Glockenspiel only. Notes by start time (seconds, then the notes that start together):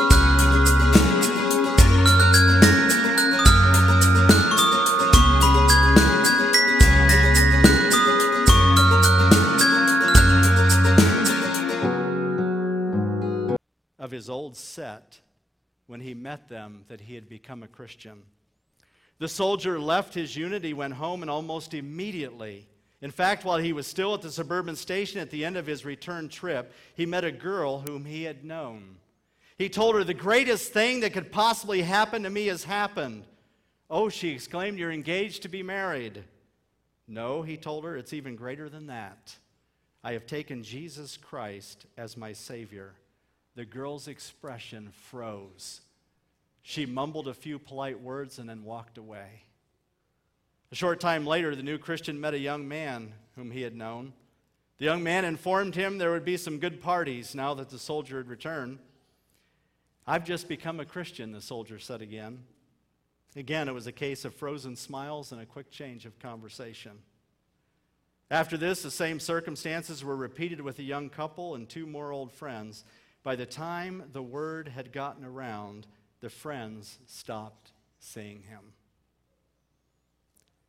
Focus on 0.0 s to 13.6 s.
Already playing: F6
0.12 F#6
2.06 F6
2.20 F#6
2.34 G#6
2.63 A#6
3.18 F#6
3.39 D#6
3.46 F6
4.31 F#6
4.51 C#6
4.59 D#6
5.14 C#6
5.43 B5
5.70 G#6
5.98 F#6
6.26 G#6
6.54 B6
7.09 A#6
7.37 A#6
7.65 F#6
7.93 D#6
8.49 C#6
8.77 F6
9.04 F#6
9.32 F#6
9.61 G#6
10.08 F6
10.17 F#6